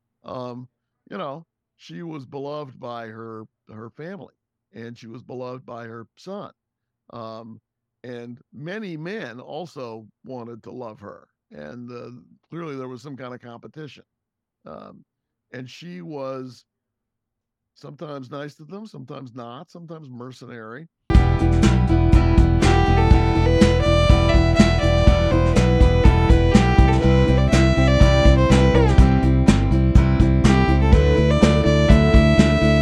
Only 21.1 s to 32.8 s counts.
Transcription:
<<
  \new Staff \with { instrumentName = "Fiddle" } { \time 4/4 \key e \minor \tempo 4 = 123 g'8 r2 r8 g'8. a'16~ | a'8. b'8. d''4 e''8 e''8 d''8~ | d''8 c''8 b'4 a'8 b'8 g'8. a'16 | b'8. d''16 e''8. d''4 c''16 b'8 g'8~ |
g'8 r2 r8 g'8. a'16 | b'8. d''8. d''8 e''2 | }
  \new Staff \with { instrumentName = "Steel-string acoustic guitar" } { \time 4/4 \key e \minor <e, b, e g b e'>8 <e g b e'>8 <e g b e'>8 <e g b e'>8 <e, b, e g b e'>8 <e g b e'>8 <e g b e'>8 <e g b e'>8 | <e, b, e g b e'>8 <e g b e'>8 <e g b e'>8 <e g b e'>8 <e, b, e g b e'>8 <e g b e'>8 <e g b e'>8 <e g b e'>8 | <e, b, e g b e'>8 <e g b e'>8 <e g b e'>8 <e g b e'>8 <e, b, e g b e'>8 <e g b e'>8 <e g b e'>8 <g c' e'>8 | <c e g c' e'>8 <g c' e'>8 <e g c' e'>8 <g c' e'>8 <c e g c' e'>8 <g c' e'>8 <e g c' e'>8 <g c' e'>8 |
<c e g c' e'>8 <g c' e'>8 <e g c' e'>8 <g c' e'>8 <c e g c' e'>8 <g c' e'>8 <e g c' e'>8 <g c' e'>8 | <d fis a d' e'>8 <a d' e'>8 <fis a d' e'>8 <a d' e'>8 <d fis a d' e'>8 <a d' e'>8 <fis a d' e'>8 <a d' e'>8 | }
  \new Staff \with { instrumentName = "Fingered electric bass" } { \clef bass \time 4/4 \key e \minor e,,8 e,,8 b,,8 e,,8 e,,8 e,,8 e,,8 e,,8 | e,,8 e,,8 e,,8 e,,8 e,,8 e,,8 e,,8 e,,8 | e,,8 e,,8 b,,8 e,,8 e,,8 e,,8 b,,8 c,8 | c,8 c,8 c,8 c,8 c,8 c,8 c,8 c,8 |
c,8 c,8 g,,8 c,8 c,8 c,8 c,8 cis,8 | d,8 d,8 d,8 d,8 d,8 d,8 d,8 d,8 | }
  \new DrumStaff \with { instrumentName = "Drums" } \drummode { \time 4/4 <hh bd>8 hh16 sn16 <hh sn>8 hh8 <hh bd>8 <hh bd>8 <hh sn>8 hh8 | <hh bd>8 hh8 <hh sn>8 hh8 <hh bd>8 <hh bd>8 <hh sn>8 hh16 sn16 | <hh bd>8 hh16 sn16 <hh sn>8 <hh bd>8 <hh bd>8 <hh bd>8 <hh sn>8 <hh bd>16 sn16 | hh8 hh8 <hh sn>8 hh8 <hh bd>8 <hh bd>8 <hh sn>8 hh16 sn16 |
<hh bd>8 hh8 <hh sn>8 hh8 <hh bd>8 <hh bd>8 <hh sn>8 hh8 | <hh bd>8 hh8 <hh sn>8 hh8 <hh bd>8 <hh bd>8 <hh sn>8 hh8 | }
>>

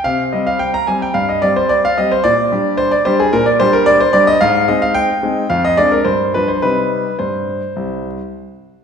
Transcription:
<<
  \new Staff \with { instrumentName = "Grand piano" } { \time 4/4 \key c \minor \tempo 4 = 110 f''8 ees''16 f''16 g''16 bes''16 aes''16 g''16 f''16 ees''16 d''16 c''16 d''16 f''16 ees''16 c''16 | d''4 c''16 d''16 c''16 aes'16 bes'16 d''16 c''16 bes'16 d''16 c''16 d''16 ees''16 | f''8 ees''16 f''16 g''4 f''16 ees''16 d''16 bes'16 c''8 b'16 c''16 | b'4 c''2~ c''8 r8 | }
  \new Staff \with { instrumentName = "Grand piano" } { \time 4/4 \key c \minor c8 <g c' g'>4 <g c' g'>8 g,8 <g c' g'>4 <g c' g'>8 | bes,8 <g d' g'>4 <g d' g'>8 bes,8 <g d' g'>4 <g d' g'>8 | aes,8 <aes c' ees'>4 <aes c' ees'>8 f,8 <aes c' d'>8 g,8 <f g d'>8 | <c g ees'>4 g,4 c,4 r4 | }
>>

